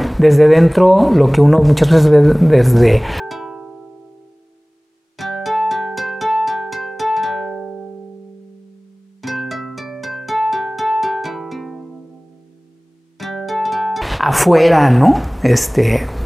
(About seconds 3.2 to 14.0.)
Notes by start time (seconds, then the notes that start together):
Already playing: C3 G4 A4 C5 D5
3.31 E4
5.19 G3 G4
5.46 A4
5.71 G4
5.97 C5
6.21 A4
6.47 G4
6.72 C5
6.99 A4
7.16 G3
7.23 G4
9.23 C3 C5
9.51 E5
9.78 D5
10.03 C5
10.28 A4
10.53 G4
10.78 A4
11.03 G4
11.24 E3 E4
11.51 C4
13.20 G3 G4
13.48 A4
13.65 A4
13.72 G4
13.96 A4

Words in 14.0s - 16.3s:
afuera, ¿no? Este